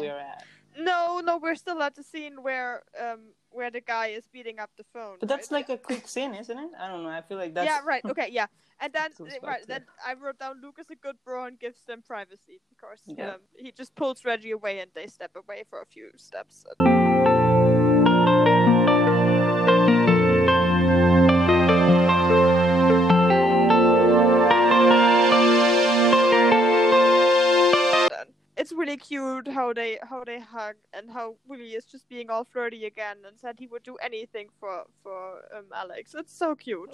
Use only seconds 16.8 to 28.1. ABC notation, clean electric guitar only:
X:1
M:4/4
L:1/8
Q:1/4=149
K:Bb
V:1 name="Clean electric guitar"
G2 A4 B c | B2 d4 c B | A2 c4 d e | d2 c4- c A |
G2 A4 B c | B2 d4 c B | A2 c4 d e |]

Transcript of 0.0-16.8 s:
we are at. No, no, we're still at the scene where um where the guy is beating up the phone. But that's right? like a quick scene, isn't it? I don't know. I feel like that's. yeah, right. Okay, yeah, and then Goes back right then I wrote down Luke is a good bro and gives them privacy because Yeah. um, he just pulls Reggie away and they step away for a few steps and